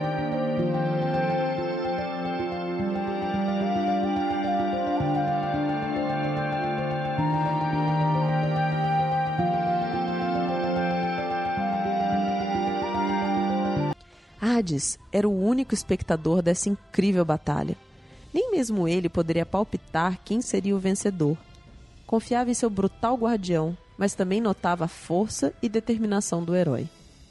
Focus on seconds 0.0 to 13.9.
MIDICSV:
0, 0, Header, 1, 4, 480
1, 0, Start_track
1, 0, Key_signature, -2, "minor"
1, 0, Tempo, 551978
1, 506, Time_signature, 4, 2, 24, 8
1, 5304, Tempo, 547445
1, 12169, End_track
2, 0, Start_track
2, 0, Title_t, "Bansuri"
2, 0, Program_c, 0, 73
2, 0, Note_on_c, 0, 74, 90
2, 294, Note_on_c, 0, 72, 82
2, 307, Note_off_c, 0, 74, 0
2, 1963, Note_off_c, 0, 72, 0
2, 2424, Note_on_c, 0, 74, 80
2, 3150, Note_on_c, 0, 77, 94
2, 3163, Note_off_c, 0, 74, 0
2, 3512, Note_on_c, 0, 79, 99
2, 3525, Note_off_c, 0, 77, 0
2, 3889, Note_on_c, 0, 77, 88
2, 3903, Note_off_c, 0, 79, 0
2, 4322, Note_on_c, 0, 81, 70
2, 4335, Note_off_c, 0, 77, 0
2, 4352, Note_on_c, 0, 79, 95
2, 4365, Note_off_c, 0, 81, 0
2, 4486, Note_on_c, 0, 77, 83
2, 4499, Note_off_c, 0, 79, 0
2, 4758, Note_off_c, 0, 77, 0
2, 4758, Note_on_c, 0, 77, 54
2, 4840, Note_on_c, 0, 74, 72
2, 4853, Note_off_c, 0, 77, 0
2, 5551, Note_off_c, 0, 74, 0
2, 6251, Note_on_c, 0, 82, 99
2, 6705, Note_off_c, 0, 82, 0
2, 6738, Note_on_c, 0, 82, 96
2, 7215, Note_on_c, 0, 79, 98
2, 7228, Note_off_c, 0, 82, 0
2, 8185, Note_on_c, 0, 77, 88
2, 8199, Note_off_c, 0, 79, 0
2, 8655, Note_on_c, 0, 79, 83
2, 8668, Note_off_c, 0, 77, 0
2, 8902, Note_on_c, 0, 77, 78
2, 8915, Note_off_c, 0, 79, 0
2, 9144, Note_off_c, 0, 77, 0
2, 9150, Note_on_c, 0, 72, 71
2, 9832, Note_off_c, 0, 72, 0
2, 10115, Note_on_c, 0, 77, 89
2, 10847, Note_on_c, 0, 79, 92
2, 10860, Note_off_c, 0, 77, 0
2, 11203, Note_on_c, 0, 82, 107
2, 11216, Note_off_c, 0, 79, 0
2, 11574, Note_on_c, 0, 79, 89
2, 11587, Note_off_c, 0, 82, 0
2, 12038, Note_off_c, 0, 79, 0
2, 12048, Note_on_c, 0, 81, 100
2, 12169, Note_off_c, 0, 81, 0
2, 12169, End_track
3, 0, Start_track
3, 0, Title_t, "Handpan"
3, 0, Program_c, 1, 114
3, 0, Note_on_c, 1, 51, 72
3, 31, Note_on_c, 1, 79, 63
3, 160, Note_on_c, 1, 62, 65
3, 276, Note_on_c, 1, 74, 57
3, 397, Note_off_c, 1, 62, 0
3, 398, Note_off_c, 1, 79, 0
3, 473, Note_off_c, 1, 51, 0
3, 500, Note_on_c, 1, 53, 68
3, 514, Note_on_c, 1, 65, 76
3, 640, Note_off_c, 1, 74, 0
3, 646, Note_on_c, 1, 79, 54
3, 751, Note_off_c, 1, 65, 0
3, 875, Note_off_c, 1, 79, 0
3, 885, Note_on_c, 1, 79, 57
3, 982, Note_off_c, 1, 79, 0
3, 993, Note_on_c, 1, 79, 74
3, 1119, Note_off_c, 1, 79, 0
3, 1129, Note_on_c, 1, 79, 55
3, 1375, Note_on_c, 1, 65, 62
3, 1475, Note_off_c, 1, 79, 0
3, 1606, Note_off_c, 1, 65, 0
3, 1606, Note_on_c, 1, 79, 56
3, 1724, Note_on_c, 1, 74, 71
3, 1947, Note_off_c, 1, 79, 0
3, 1956, Note_off_c, 1, 74, 0
3, 1957, Note_on_c, 1, 79, 55
3, 2081, Note_on_c, 1, 65, 63
3, 2192, Note_on_c, 1, 77, 57
3, 2320, Note_off_c, 1, 65, 0
3, 2322, Note_off_c, 1, 79, 0
3, 2391, Note_off_c, 1, 53, 0
3, 2430, Note_on_c, 1, 55, 75
3, 2559, Note_off_c, 1, 77, 0
3, 2570, Note_on_c, 1, 79, 59
3, 2672, Note_on_c, 1, 67, 59
3, 2791, Note_off_c, 1, 79, 0
3, 2801, Note_on_c, 1, 79, 61
3, 2893, Note_off_c, 1, 55, 0
3, 2904, Note_on_c, 1, 55, 75
3, 3029, Note_on_c, 1, 77, 56
3, 3039, Note_off_c, 1, 67, 0
3, 3138, Note_on_c, 1, 67, 59
3, 3146, Note_off_c, 1, 55, 0
3, 3150, Note_off_c, 1, 79, 0
3, 3266, Note_on_c, 1, 65, 69
3, 3372, Note_on_c, 1, 74, 57
3, 3384, Note_off_c, 1, 77, 0
3, 3496, Note_off_c, 1, 67, 0
3, 3506, Note_on_c, 1, 67, 57
3, 3511, Note_off_c, 1, 65, 0
3, 3620, Note_on_c, 1, 77, 78
3, 3743, Note_on_c, 1, 79, 63
3, 3748, Note_off_c, 1, 74, 0
3, 3862, Note_off_c, 1, 67, 0
3, 3863, Note_on_c, 1, 74, 61
3, 3864, Note_off_c, 1, 77, 0
3, 3996, Note_on_c, 1, 65, 69
3, 4100, Note_off_c, 1, 79, 0
3, 4113, Note_on_c, 1, 72, 64
3, 4223, Note_off_c, 1, 74, 0
3, 4233, Note_on_c, 1, 74, 58
3, 4235, Note_off_c, 1, 65, 0
3, 4350, Note_on_c, 1, 50, 76
3, 4351, Note_on_c, 1, 62, 85
3, 4474, Note_off_c, 1, 74, 0
3, 4477, Note_off_c, 1, 72, 0
3, 4477, Note_on_c, 1, 79, 64
3, 4588, Note_off_c, 1, 62, 0
3, 4589, Note_on_c, 1, 74, 64
3, 4710, Note_off_c, 1, 79, 0
3, 4721, Note_on_c, 1, 79, 60
3, 4817, Note_on_c, 1, 62, 79
3, 4940, Note_off_c, 1, 79, 0
3, 4950, Note_on_c, 1, 79, 60
3, 4955, Note_off_c, 1, 74, 0
3, 5060, Note_off_c, 1, 62, 0
3, 5065, Note_on_c, 1, 74, 63
3, 5184, Note_on_c, 1, 72, 69
3, 5288, Note_off_c, 1, 79, 0
3, 5298, Note_on_c, 1, 79, 66
3, 5418, Note_off_c, 1, 74, 0
3, 5428, Note_off_c, 1, 72, 0
3, 5429, Note_on_c, 1, 74, 65
3, 5528, Note_off_c, 1, 79, 0
3, 5539, Note_on_c, 1, 79, 78
3, 5665, Note_off_c, 1, 79, 0
3, 5675, Note_on_c, 1, 79, 66
3, 5763, Note_off_c, 1, 79, 0
3, 5774, Note_on_c, 1, 79, 59
3, 5783, Note_off_c, 1, 74, 0
3, 5902, Note_on_c, 1, 72, 70
3, 6004, Note_off_c, 1, 79, 0
3, 6015, Note_on_c, 1, 79, 64
3, 6128, Note_off_c, 1, 79, 0
3, 6138, Note_on_c, 1, 79, 63
3, 6148, Note_off_c, 1, 72, 0
3, 6232, Note_off_c, 1, 50, 0
3, 6251, Note_on_c, 1, 51, 72
3, 6258, Note_on_c, 1, 62, 80
3, 6380, Note_off_c, 1, 79, 0
3, 6390, Note_on_c, 1, 79, 62
3, 6496, Note_on_c, 1, 74, 59
3, 6502, Note_off_c, 1, 62, 0
3, 6619, Note_off_c, 1, 79, 0
3, 6629, Note_on_c, 1, 79, 64
3, 6735, Note_on_c, 1, 62, 72
3, 6853, Note_off_c, 1, 79, 0
3, 6863, Note_on_c, 1, 79, 64
3, 6870, Note_off_c, 1, 74, 0
3, 6977, Note_on_c, 1, 74, 70
3, 6981, Note_off_c, 1, 62, 0
3, 7102, Note_on_c, 1, 72, 69
3, 7211, Note_off_c, 1, 79, 0
3, 7221, Note_on_c, 1, 79, 60
3, 7340, Note_off_c, 1, 74, 0
3, 7349, Note_off_c, 1, 72, 0
3, 7350, Note_on_c, 1, 74, 64
3, 7452, Note_off_c, 1, 79, 0
3, 7463, Note_on_c, 1, 79, 79
3, 7590, Note_off_c, 1, 79, 0
3, 7601, Note_on_c, 1, 79, 60
3, 7698, Note_off_c, 1, 79, 0
3, 7704, Note_off_c, 1, 74, 0
3, 7709, Note_on_c, 1, 79, 65
3, 7842, Note_on_c, 1, 72, 68
3, 7940, Note_off_c, 1, 79, 0
3, 7950, Note_on_c, 1, 79, 60
3, 8070, Note_off_c, 1, 79, 0
3, 8079, Note_off_c, 1, 72, 0
3, 8080, Note_on_c, 1, 79, 56
3, 8145, Note_off_c, 1, 51, 0
3, 8184, Note_on_c, 1, 53, 76
3, 8191, Note_on_c, 1, 65, 89
3, 8307, Note_off_c, 1, 79, 0
3, 8318, Note_on_c, 1, 79, 58
3, 8429, Note_off_c, 1, 65, 0
3, 8432, Note_on_c, 1, 77, 58
3, 8550, Note_off_c, 1, 79, 0
3, 8560, Note_on_c, 1, 79, 58
3, 8666, Note_on_c, 1, 65, 80
3, 8784, Note_off_c, 1, 79, 0
3, 8794, Note_on_c, 1, 79, 62
3, 8798, Note_off_c, 1, 77, 0
3, 8906, Note_off_c, 1, 65, 0
3, 8914, Note_on_c, 1, 77, 69
3, 9032, Note_on_c, 1, 74, 75
3, 9137, Note_off_c, 1, 79, 0
3, 9147, Note_on_c, 1, 79, 58
3, 9271, Note_off_c, 1, 77, 0
3, 9273, Note_off_c, 1, 74, 0
3, 9281, Note_on_c, 1, 77, 62
3, 9382, Note_off_c, 1, 79, 0
3, 9392, Note_on_c, 1, 79, 76
3, 9510, Note_off_c, 1, 79, 0
3, 9520, Note_on_c, 1, 79, 61
3, 9616, Note_off_c, 1, 79, 0
3, 9626, Note_on_c, 1, 79, 66
3, 9629, Note_off_c, 1, 77, 0
3, 9760, Note_on_c, 1, 74, 68
3, 9857, Note_off_c, 1, 79, 0
3, 9867, Note_on_c, 1, 79, 61
3, 9987, Note_off_c, 1, 79, 0
3, 9996, Note_off_c, 1, 74, 0
3, 9997, Note_on_c, 1, 79, 60
3, 10068, Note_off_c, 1, 53, 0
3, 10102, Note_on_c, 1, 55, 78
3, 10227, Note_off_c, 1, 79, 0
3, 10238, Note_on_c, 1, 79, 60
3, 10349, Note_on_c, 1, 67, 60
3, 10469, Note_off_c, 1, 79, 0
3, 10480, Note_on_c, 1, 79, 60
3, 10576, Note_off_c, 1, 55, 0
3, 10587, Note_on_c, 1, 55, 81
3, 10715, Note_off_c, 1, 67, 0
3, 10721, Note_on_c, 1, 77, 59
3, 10825, Note_off_c, 1, 55, 0
3, 10827, Note_off_c, 1, 79, 0
3, 10831, Note_on_c, 1, 67, 70
3, 10959, Note_on_c, 1, 65, 76
3, 11067, Note_off_c, 1, 77, 0
3, 11070, Note_on_c, 1, 74, 65
3, 11186, Note_off_c, 1, 67, 0
3, 11195, Note_off_c, 1, 65, 0
3, 11197, Note_on_c, 1, 67, 65
3, 11305, Note_on_c, 1, 77, 82
3, 11433, Note_on_c, 1, 79, 62
3, 11434, Note_off_c, 1, 74, 0
3, 11544, Note_off_c, 1, 77, 0
3, 11545, Note_off_c, 1, 67, 0
3, 11548, Note_on_c, 1, 74, 58
3, 11676, Note_on_c, 1, 65, 72
3, 11783, Note_off_c, 1, 79, 0
3, 11791, Note_on_c, 1, 72, 58
3, 11913, Note_off_c, 1, 65, 0
3, 11913, Note_off_c, 1, 74, 0
3, 11922, Note_on_c, 1, 74, 59
3, 12024, Note_on_c, 1, 50, 76
3, 12026, Note_on_c, 1, 62, 79
3, 12155, Note_off_c, 1, 72, 0
3, 12156, Note_off_c, 1, 74, 0
3, 12169, Note_off_c, 1, 50, 0
3, 12169, Note_off_c, 1, 62, 0
3, 12169, End_track
4, 0, Start_track
4, 0, Title_t, "Ambient pad"
4, 0, Program_c, 2, 92
4, 0, Note_on_c, 2, 51, 71
4, 0, Note_on_c, 2, 58, 63
4, 0, Note_on_c, 2, 67, 81
4, 486, Note_off_c, 2, 58, 0
4, 486, Note_off_c, 2, 67, 0
4, 488, Note_off_c, 2, 51, 0
4, 491, Note_on_c, 2, 53, 69
4, 495, Note_on_c, 2, 60, 61
4, 497, Note_on_c, 2, 69, 81
4, 2402, Note_off_c, 2, 53, 0
4, 2404, Note_off_c, 2, 60, 0
4, 2405, Note_off_c, 2, 69, 0
4, 2425, Note_on_c, 2, 62, 68
4, 2429, Note_on_c, 2, 55, 75
4, 2429, Note_on_c, 2, 70, 75
4, 4325, Note_off_c, 2, 62, 0
4, 4327, Note_off_c, 2, 55, 0
4, 4327, Note_off_c, 2, 70, 0
4, 4335, Note_on_c, 2, 50, 77
4, 4336, Note_on_c, 2, 57, 69
4, 4340, Note_on_c, 2, 65, 81
4, 6240, Note_off_c, 2, 50, 0
4, 6241, Note_off_c, 2, 57, 0
4, 6243, Note_off_c, 2, 65, 0
4, 6249, Note_on_c, 2, 51, 68
4, 6256, Note_on_c, 2, 58, 66
4, 6260, Note_on_c, 2, 67, 83
4, 8160, Note_off_c, 2, 51, 0
4, 8163, Note_off_c, 2, 58, 0
4, 8165, Note_off_c, 2, 67, 0
4, 8177, Note_on_c, 2, 53, 73
4, 8177, Note_on_c, 2, 69, 87
4, 8181, Note_on_c, 2, 60, 73
4, 10081, Note_off_c, 2, 53, 0
4, 10081, Note_off_c, 2, 69, 0
4, 10082, Note_off_c, 2, 60, 0
4, 10093, Note_on_c, 2, 70, 80
4, 10098, Note_on_c, 2, 55, 74
4, 10103, Note_on_c, 2, 62, 62
4, 11996, Note_off_c, 2, 70, 0
4, 11999, Note_off_c, 2, 55, 0
4, 12002, Note_off_c, 2, 62, 0
4, 12019, Note_on_c, 2, 50, 69
4, 12022, Note_on_c, 2, 65, 89
4, 12025, Note_on_c, 2, 57, 69
4, 12169, Note_off_c, 2, 50, 0
4, 12169, Note_off_c, 2, 57, 0
4, 12169, Note_off_c, 2, 65, 0
4, 12169, End_track
0, 0, End_of_file